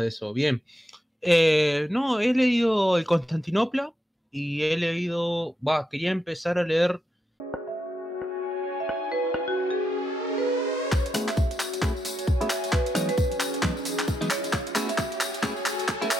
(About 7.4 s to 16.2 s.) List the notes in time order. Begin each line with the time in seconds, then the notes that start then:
Already playing: C#4 F#4 G#4, riser
7.54 cross-stick
7.67 E5
7.77 G#5
7.87 C#5
8.22 cross-stick
8.80 E5
8.89 E5, cross-stick
9.12 C#4 B4
9.34 cross-stick
9.46 F#4 G#4
9.71 G#4
9.76 D#5
10.38 B4
10.47 B4
10.92 F#4, kick, clap, tambourine, riser
11.06 closed hi-hat, tambourine
11.14 A3 B3 C#4 E4 G#4, cross-stick, open hi-hat, tambourine
11.26 C#5 E5, clap, closed hi-hat, tambourine
11.37 kick, tambourine
11.51 closed hi-hat, tambourine
11.60 clap, open hi-hat, tambourine
11.73 G#5, closed hi-hat, tambourine
11.82 A3 B3 C#4 E4 G#4, kick, cross-stick, clap, tambourine
11.96 tambourine
12.05 open hi-hat, tambourine
12.19 closed hi-hat, tambourine
12.27 kick, tambourine
12.41 A3 B3 C#4 E4 G#4 E5, closed hi-hat, tambourine
12.50 E5, cross-stick, clap, open hi-hat, tambourine
12.64 closed hi-hat, tambourine
12.73 C#4 B4, kick, clap, tambourine
12.86 closed hi-hat, tambourine
12.95 E3 F#3 G#3 B3 D#4 C#5, cross-stick, open hi-hat, tambourine
12.99 G#4
13.09 B4, closed hi-hat, tambourine
13.17 kick, tambourine
13.32 closed hi-hat, tambourine
13.40 clap, open hi-hat, tambourine
13.54 D#5, closed hi-hat, tambourine
13.62 E3 F#3 G#3 B3 D#4, kick, clap, tambourine
13.77 tambourine
13.85 open hi-hat, tambourine
13.99 clap, closed hi-hat, tambourine
14.08 kick, tambourine
14.21 E3 F#3 G#3 B3 D#4, closed hi-hat, tambourine
14.30 C#5, clap, open hi-hat, tambourine
14.44 closed hi-hat, tambourine
14.53 F#4, kick, clap, tambourine
14.61 C#5
14.67 closed hi-hat, tambourine
14.71 E4 G#5
14.75 A3 B3 C#4 G#4, clap, open hi-hat, tambourine
14.89 E5, closed hi-hat, tambourine
14.98 kick, clap, tambourine
15.12 closed hi-hat, tambourine
15.21 clap, open hi-hat, tambourine
15.34 closed hi-hat, tambourine
15.42 A3 B3 C#4 E4 G#4, kick, clap, tambourine
15.56 tambourine
15.66 clap, open hi-hat, tambourine
15.79 closed hi-hat, tambourine
15.88 kick, clap, tambourine
16.02 A3 B3 C#4 E4 G#4 E5, closed hi-hat, tambourine
16.11 E5, clap, open hi-hat, tambourine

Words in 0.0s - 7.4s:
de eso. Bien. Eh, no, he leído el Constantinopla y he leído. Va, quería empezar a leer.